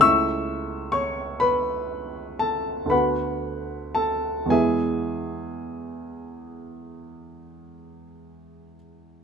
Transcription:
<<
  \new Staff \with { instrumentName = "Grand piano" } { \time 9/8 \key a \major \tempo 4. = 38 <e'' cis''' e'''>4 <cis'' cis'''>8 <b' b''>4 <a' a''>8 <b' fis'' b''>4 <a' a''>8 | <gis' e'' gis''>1 r8 | }
  \new Staff \with { instrumentName = "Grand piano" } { \time 9/8 \key a \major <cis, a cis' e'>2. <d, a b fis'>4. | <e, gis b e'>1~ <e, gis b e'>8 | }
>>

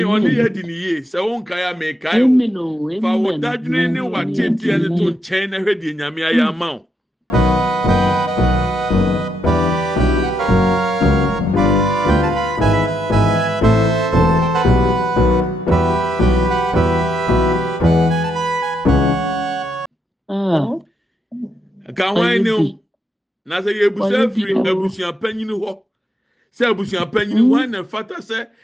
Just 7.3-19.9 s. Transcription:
<<
  \new Staff \with { instrumentName = "Bandoneon" } { \time 4/4 \key e \minor \tempo 4 = 114 << { dis''4 g''8. fis''4~ fis''16 r4 | d''4 g''8 fis''16 f''4.~ f''16 r8 | d''4 g''16 a''16 b''8 gis''16 b''16 e''8 gis''8. r16 | e''4 a''8 g''16 fis''4.~ fis''16 r8 |
e''4 g''8 fis''8 e''4. r8 | \key e \major fis''8 gis''16 a''16 b''8 gis''8 fis''4. r8 | } \\ { <b' fis''>4 <b' dis''>8. <b' dis''>2 r16 | <g' b'>4.~ <g' b'>16 <ais' cis''>2 r16 | <f' b'>2 <b' e''>4 <b' e''>4 | <a' c''>4.~ <a' c''>16 b'4.~ b'16 r8 |
<g' b'>2 <g' b'>2 | b'2 cis''2 | } >> }
  \new Staff \with { instrumentName = "Grand piano" } { \clef bass \time 4/4 \key e \minor <b,, b, dis fis b fis'>8 r8 <fis,, fis, dis fis b fis'>8 r8 <b,, b, dis fis b fis'>8 r8 <fis,, fis, dis fis b fis'>8 r8 | <e, d e g b e'>8 r8 <b,, b, d g b e'>8 r8 <fis, cis fis ais fis'>8 r8 <cis, cis fis ais fis'>8 r32 e,32 f,32 fis,32 | <g,, g, d g b f'>8 r8 <d, d g b f'>8 r8 <gis,, gis, e gis b gis'>8 r8 <gis,, gis, e gis b gis'>8 r8 | <a,, a, e a c' a'>8 r8 <e,, e, e a c' a'>8 r8 <b,, b, e g b g'>8 r8 <b,, b, dis fis b fis'>8 r8 |
<e, e g b fis'>8 r8 <b,, b, e g b fis'>8 r8 <e, e g b fis'>8 r8 <b,, b, e g b fis'>8 r8 | \key e \major <e, e gis b gis'>8 r4. <cis, cis e gis cis' gis'>8 r4. | }
  \new Staff \with { instrumentName = "Double bass" } { \clef bass \time 4/4 \key e \minor b,,8 r8 fis,,8 r8 b,,8 r8 fis,,8 r8 | e,8 r8 b,,8 r8 fis,,8 r8 cis,8 f,,8 | g,,8 r8 d,8 r8 gis,,8 r8 gis,,8 r8 | a,,8 r8 e,,8 r8 b,,8 r8 b,,8 r8 |
e,8 r8 b,,8 r8 e,8 r8 b,,8 r8 | \key e \major e,8 r4. cis,8 r4. | }
>>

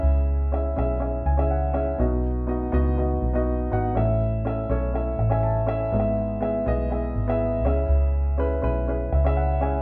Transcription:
<<
  \new Staff \with { instrumentName = "Upright piano" } { \time 4/4 \key cis \minor \tempo 4 = 122 << { cis4 r4. gis''8 fis''8 e''8 | b,4. r2 r8 | a,4. r4 e''16 gis''16 a''4 | gis,4. r2 cis8~ |
cis4 r4. e''8 fis''8 gis''8 | } \\ { <cis' e' gis' e''>4 <cis' e' gis' e''>8 <cis' e' gis' e''>8 <cis' e' gis' e''>8. <cis' e' gis' e''>8. <cis' e' gis'>8 | <b dis' fis' dis''>4 <b dis' fis' dis''>8 <b dis' fis' dis''>8 <b dis' fis' dis''>8. <b dis' fis' dis''>8. <b dis' fis' fis''>8 | <cis' e' a' e''>4 <cis' e' a' e''>8 <cis' e' a' cis''>8 <cis' e' a' e''>8. <cis' e' a' e''>8. <cis' e' a' e''>8 | <b e' gis' dis'' e''>4 <b e' gis' e''>8 <b e' gis' dis''>8 <b e' gis' e''>8. <b e' gis' e''>8. <cis' e' gis' e''>8~ |
<cis' e' gis' e''>4 <cis' e' gis' b'>8 <cis' e' gis' b'>8 <cis' e' gis' b'>8. <cis' e' gis' e''>8. <cis' e' gis' e''>8 | } >> }
  \new Staff \with { instrumentName = "Fingered electric bass" } { \clef bass \time 4/4 \key cis \minor cis,4. b,,4 cis,4. | b,,4. cis,4 b,,4 gis,,8 | a,,4. b,,4 a,,4. | gis,,4. b,,4 gis,,4 cis,8 |
cis,4. b,,4 cis,4. | }
>>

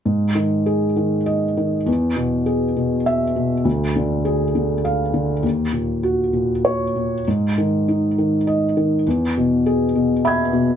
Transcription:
<<
  \new Staff \with { instrumentName = "Felt piano" } { \time 3/4 \key gis \minor \tempo 4 = 101 r2 dis''4 | r2 e''4 | r2 f''4 | r2 cis''4 |
r2 dis''4 | r2 <e'' b'' gis'''>4 | }
  \new Staff \with { instrumentName = "Felt piano" } { \clef bass \time 3/4 \key gis \minor gis,8 dis8 gis'8 dis4 dis8 | e,8 b,8 gis'8 b,4 b,8 | d,8 d8 aes'8 d4 d8 | dis,8 ais,8 fis'8 ais,4 ais,8 |
gis,8 dis8 dis'8 dis4 dis8 | e,8 b,8 gis'8 b,4 b,8 | }
>>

